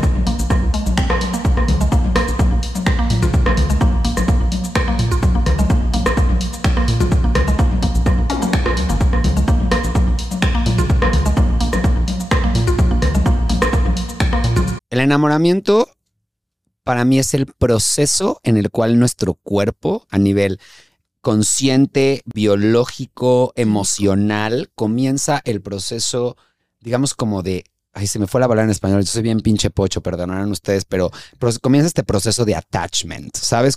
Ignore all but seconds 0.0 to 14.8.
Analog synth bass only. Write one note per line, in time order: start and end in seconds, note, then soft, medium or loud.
0.15 0.22 A#1 medium
0.27 0.34 A#1 medium
0.39 0.46 A#1 medium
0.63 0.70 C#2 loud
0.86 0.93 A#1 loud
1.57 1.64 A#1 loud
1.68 1.76 C#2 medium
1.81 1.88 C2 medium
2.04 2.11 A#1 medium
2.16 2.23 A#1 medium
2.28 2.35 A#1 medium
2.52 2.58 A#1 loud
3.10 3.24 A#2 medium
3.23 3.29 A#1 loud
3.46 3.53 A#1 loud
3.57 3.65 C#2 medium
3.70 3.77 C2 medium
3.93 4.00 A#1 medium
4.05 4.12 A#1 medium
4.17 4.24 A#1 medium
4.41 4.47 A#1 loud
4.99 5.13 A#2 loud
5.12 5.18 A#1 loud
5.35 5.42 A#1 loud
5.46 5.54 C#2 medium
5.59 5.66 C2 medium
5.82 5.89 A#1 medium
5.94 6.01 A#1 medium
6.06 6.13 A#1 medium
6.30 6.36 A#1 loud
6.88 7.02 A#2 loud
7.01 7.07 A#1 loud
7.24 7.31 A#1 loud
7.35 7.43 C#2 medium
7.48 7.55 C2 medium
7.71 7.78 A#1 medium
7.83 7.90 A#1 medium
7.95 8.02 A#1 medium
8.19 8.25 A#1 loud
8.66 8.79 A#1 medium
8.77 8.85 C#2 medium
8.89 8.96 G#1 medium
9.13 9.20 A#1 loud
9.24 9.32 C#2 medium
9.37 9.44 C2 medium
9.60 9.67 A#1 medium
9.72 9.79 A#1 medium
9.84 9.91 A#1 medium
10.08 10.14 A#1 loud
10.66 10.80 A#2 medium
10.78 10.85 A#1 loud
11.02 11.09 A#1 loud
11.13 11.21 C#2 medium
11.26 11.33 C2 medium
11.49 11.56 A#1 medium
11.61 11.68 A#1 medium
11.73 11.80 A#1 medium
11.97 12.03 A#1 loud
12.55 12.69 A#2 medium
12.67 12.74 A#1 loud
12.91 12.98 A#1 loud
13.02 13.10 C#2 medium
13.15 13.21 C2 medium
13.38 13.45 A#1 medium
13.49 13.57 A#1 medium
13.62 13.69 A#1 medium
13.86 13.92 A#1 loud
14.44 14.58 A#2 loud
14.56 14.63 A#1 loud